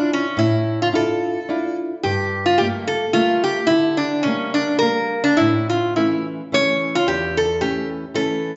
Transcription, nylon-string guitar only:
0.00 0.27 D4 medium
0.00 0.27 E4 medium
0.00 0.27 F4 medium
0.37 0.92 A2 medium
0.93 1.38 D4 medium
0.93 1.38 E4 soft
0.93 1.38 F4 medium
1.49 1.93 D4 medium
1.49 1.93 E4 medium
1.49 1.94 F4 medium
2.04 2.58 G2 medium
2.61 3.04 G3 soft
2.61 3.05 A3 soft
2.61 3.05 A#3 medium
3.14 3.59 G3 medium
3.14 3.59 A3 medium
3.14 3.59 A#3 medium
3.70 4.24 D3 medium
4.25 4.71 G3 soft
4.25 4.71 A3 soft
4.25 4.71 A#3 medium
4.81 5.27 G3 medium
4.81 5.28 A#3 medium
5.40 5.94 A2 medium
5.96 6.41 E3 soft
5.96 6.41 A3 soft
5.96 6.41 C#4 soft
6.52 6.96 E3 medium
6.52 6.96 A3 soft
6.52 6.96 C#4 medium
7.07 7.59 E2 medium
7.61 8.04 E3 soft
7.61 8.04 A3 soft
7.61 8.04 C#4 medium
8.14 8.56 E3 medium
8.14 8.56 A3 soft
8.14 8.56 C#4 medium

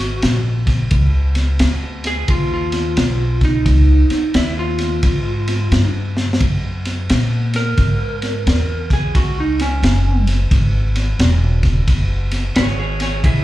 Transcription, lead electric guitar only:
0.00 0.42 F#4 loud
2.07 2.28 G#4 loud
2.30 2.51 F4 medium
2.54 3.41 F4 medium
3.45 4.32 D#4 medium
4.36 4.57 E4 medium
4.59 5.91 F4 medium
7.56 8.88 A#4 loud
8.93 9.14 G#4 medium
9.16 9.37 F#4 loud
9.40 9.61 D#4 medium
9.62 10.27 C#4 medium
12.56 12.78 G#4 medium
12.56 12.78 C#5 medium
12.79 13.00 G#4 medium
12.79 13.01 C#5 medium
13.02 13.22 G#4 medium
13.02 13.23 C#5 medium
13.25 13.44 E4 medium
13.25 13.44 G#4 medium

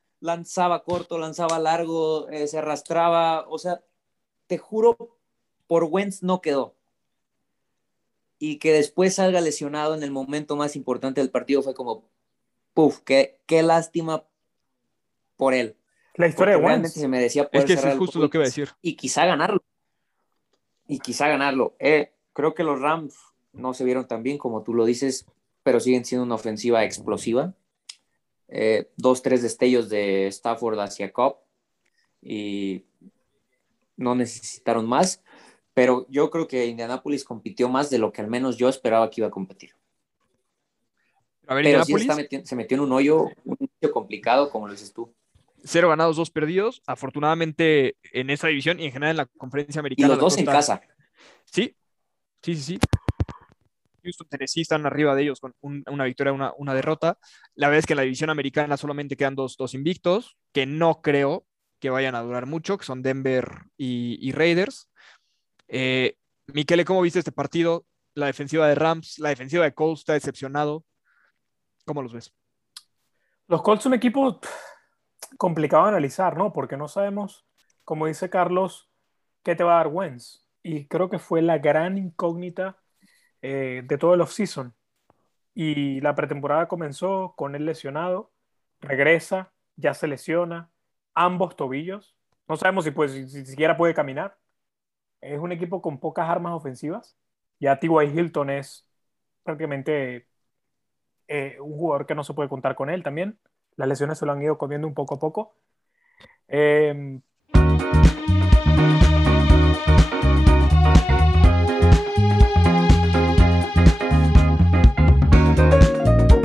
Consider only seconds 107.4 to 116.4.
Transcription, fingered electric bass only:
107.55 107.75 D#2 loud
107.93 108.02 D#2 medium
108.28 108.48 F#2 medium
108.66 108.75 D#2 loud
108.76 108.97 D#3 medium
109.01 109.21 D#2 medium
109.25 109.45 D2 medium
109.50 109.70 D#2 medium
109.87 109.96 D#2 medium
110.23 110.43 C#2 medium
110.47 110.67 C#2 medium
110.71 110.91 D#2 medium
111.09 111.18 C#2 medium
111.19 111.31 D#2 medium
111.34 111.44 E2 medium
111.44 111.64 F2 medium
111.82 111.91 F2 medium
112.17 112.37 G#2 medium
112.56 112.64 F2 loud
112.65 112.85 F3 loud
112.90 113.13 F2 medium
113.13 113.34 E2 medium
113.38 113.58 F2 loud
113.76 113.85 F2 medium
114.11 114.31 D#2 medium
114.36 114.56 D#2 medium
114.60 114.80 F2 medium
114.98 115.07 D#2 medium
115.08 115.22 C#2 medium
115.22 115.31 D2 medium
115.33 115.53 D#2 medium
115.57 115.77 D#2 medium
116.05 116.25 A#1 medium

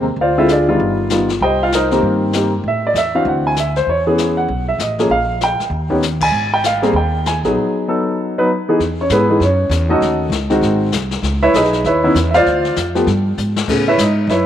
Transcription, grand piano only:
0.21 0.37 F4 medium
0.21 0.38 C5 medium
0.21 0.38 D5 medium
0.21 0.38 F5 medium
0.38 0.48 D3 medium
0.38 0.48 G#3 medium
0.38 0.48 C4 medium
0.38 0.49 E4 medium
0.38 0.48 F4 medium
0.38 0.49 E5 medium
0.51 0.79 D4 medium
0.51 0.67 F4 medium
0.51 0.79 G#4 medium
0.51 0.78 D5 medium
0.68 1.08 D#3 medium
0.68 1.08 G3 medium
0.68 1.08 B3 medium
0.68 1.08 F4 medium
1.10 1.27 D#3 medium
1.10 1.27 G3 medium
1.10 1.28 B3 medium
1.10 1.28 F4 medium
1.42 1.60 G4 medium
1.42 1.60 C5 medium
1.42 1.60 D#5 medium
1.42 1.60 G5 medium
1.63 1.73 F4 medium
1.63 1.73 F5 medium
1.75 2.02 D#4 medium
1.75 2.02 A#4 medium
1.75 2.02 C5 medium
1.75 2.02 D#5 medium
1.92 2.31 D#3 medium
1.92 2.31 A#3 medium
1.92 2.31 C4 medium
1.92 2.32 G4 medium
2.34 2.51 D#3 medium
2.34 2.51 A#3 medium
2.34 2.51 C4 medium
2.34 2.51 G4 medium
2.68 2.84 E5 medium
2.87 2.96 D5 medium
2.93 2.95 D#5 medium
2.98 3.14 E5 medium
3.15 3.54 E3 medium
3.15 3.54 C4 medium
3.15 3.55 D4 medium
3.15 3.54 F#4 medium
3.15 3.26 F5 medium
3.28 3.45 F#5 medium
3.47 3.57 G#5 medium
3.60 3.76 E5 medium
3.77 3.87 C5 medium
3.89 4.00 C#5 medium
4.07 4.46 E3 medium
4.07 4.46 B3 medium
4.07 4.46 C#4 medium
4.07 4.46 G#4 medium
4.37 4.65 F#5 medium
4.68 4.79 E5 medium
4.80 5.08 D#5 medium
4.99 5.09 F3 medium
4.99 5.09 A#3 medium
4.99 5.09 C#4 medium
4.99 5.09 G#4 medium
5.11 5.39 F5 medium
5.44 5.60 G5 medium
5.90 6.01 D#3 medium
5.90 6.01 B3 medium
5.90 6.01 C#4 medium
5.90 6.01 G4 medium
6.23 6.50 G#5 loud
6.54 6.64 G5 medium
6.66 6.93 F5 medium
6.82 6.93 G3 medium
6.82 6.93 A#3 medium
6.82 6.93 C4 medium
6.82 6.93 G#4 medium
6.96 7.24 G5 medium
7.27 7.38 G#5 medium
7.45 7.85 F#3 medium
7.45 7.85 B3 medium
7.45 7.85 D#4 medium
7.45 7.85 G#4 medium
7.88 8.33 F#3 medium
7.88 8.33 B3 medium
7.88 8.33 D#4 medium
7.88 8.34 A4 medium
8.38 8.48 F#3 medium
8.38 8.48 B3 medium
8.38 8.48 D#4 medium
8.38 8.48 B4 medium
8.68 8.78 E3 medium
8.68 8.79 B3 medium
8.68 8.79 D#4 medium
8.68 8.79 G#4 medium
9.01 9.11 C#4 medium
9.01 9.11 C#5 medium
9.12 9.28 B3 medium
9.12 9.39 E4 medium
9.12 9.28 G#4 medium
9.12 9.39 B4 medium
9.29 9.39 E3 medium
9.29 9.40 B3 medium
9.29 9.39 D#4 medium
9.29 9.39 G#4 medium
9.43 9.88 C#4 medium
9.43 9.88 C#5 medium
9.89 10.29 D#3 medium
9.89 10.30 A3 medium
9.89 10.29 C#4 medium
9.89 10.30 D#4 medium
9.89 10.30 F#4 medium
9.89 10.30 A4 medium
9.89 10.29 D#5 medium
10.50 10.90 D#3 medium
10.50 10.91 G#3 medium
10.50 10.91 C4 medium
10.50 10.91 F#4 medium
11.43 11.54 E4 medium
11.43 11.54 B4 medium
11.43 11.54 C#5 medium
11.43 11.54 E5 loud
11.55 11.83 D#4 medium
11.55 11.83 G#4 medium
11.55 11.83 B4 medium
11.55 11.83 D#5 medium
11.86 12.03 E4 medium
11.86 12.32 B4 medium
11.86 12.32 C#5 medium
11.86 12.29 E5 medium
12.04 12.14 D#3 medium
12.04 12.14 B3 medium
12.04 12.14 C#4 medium
12.04 12.15 E4 medium
12.31 12.32 E5 medium
12.31 12.74 F5 loud
12.35 12.74 F4 medium
12.35 12.74 C5 medium
12.35 12.74 D5 loud
12.95 13.06 F3 medium
12.95 13.06 A3 medium
12.95 13.06 B3 medium
12.95 13.06 G4 medium
13.69 13.85 C#3 medium
13.69 13.85 A3 medium
13.69 13.86 B3 soft
13.69 13.86 G#4 medium
13.88 13.99 E4 medium
13.88 13.99 B4 medium
13.88 13.99 C#5 medium
13.88 13.99 E5 medium
14.00 14.28 D#4 medium
14.00 14.24 D#5 medium
14.26 14.28 D#5 medium
14.30 14.46 E4 medium
14.30 14.46 B4 medium
14.30 14.46 C#5 medium
14.30 14.46 E5 medium

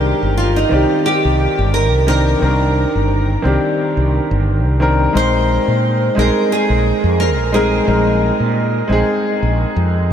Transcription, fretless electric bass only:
0.00 0.12 C2 medium
0.23 0.63 G1 medium
0.72 0.84 C2 medium
1.25 1.46 C2 medium
1.59 1.93 G1 medium
1.93 2.34 C2 medium
2.42 2.85 C2 medium
2.95 3.36 G1 medium
3.45 3.57 C2 medium
3.97 4.18 C2 medium
4.31 4.65 G1 medium
4.65 5.06 C2 medium
5.15 5.58 A#1 medium
5.68 6.09 A#2 medium
6.17 6.30 A#1 medium
6.70 6.91 A#1 medium
7.04 7.38 F2 loud
7.38 7.79 A#1 medium
7.88 8.30 A#1 medium
8.40 8.81 A#2 medium
8.90 9.02 A#1 medium
9.43 9.64 A#1 medium
9.76 10.12 F2 medium

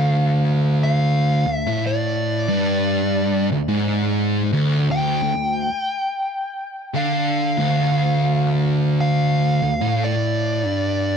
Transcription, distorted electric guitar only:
0.00 1.45 D2 medium
1.47 1.66 D2 medium
1.67 2.48 A2 loud
2.49 3.49 G2 loud
3.52 3.68 D2 medium
3.69 4.51 G#2 loud
4.53 4.89 D2 loud
4.90 5.21 D2 loud
5.23 5.66 D2 medium
6.94 7.56 D3 loud
7.58 9.60 D2 medium
9.62 9.81 D2 medium
9.81 10.65 A2 medium
10.65 11.17 G2 medium

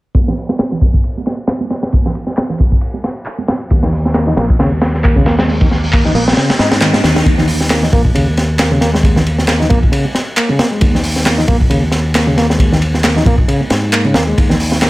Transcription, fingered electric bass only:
3.71 4.34 D#2 loud
4.37 4.55 A#1 medium
4.59 6.11 D#2 medium
6.14 6.32 A#1 medium
6.59 7.00 G#2 medium
7.03 7.21 D#2 medium
7.26 7.89 D#2 loud
7.92 8.10 A#1 medium
8.15 9.67 D#2 medium
9.70 9.88 A#1 medium
10.82 11.45 D#2 medium
11.48 11.66 A#1 medium
11.70 13.22 D#2 medium
13.26 13.44 A#1 medium
13.70 14.11 G#2 medium
14.15 14.33 D#2 medium
14.38 14.89 D#2 medium

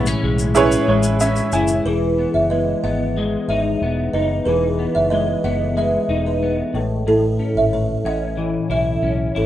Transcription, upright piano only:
0.00 0.35 E4 medium
0.00 0.36 G#4 medium
0.00 0.36 B4 medium
0.00 0.37 C#5 medium
0.55 1.66 E4 medium
0.55 1.66 G#4 medium
0.55 1.66 B4 medium
0.55 0.88 C#5 medium
0.89 1.19 C#5 medium
1.21 1.51 E5 medium
1.53 1.83 G#5 medium

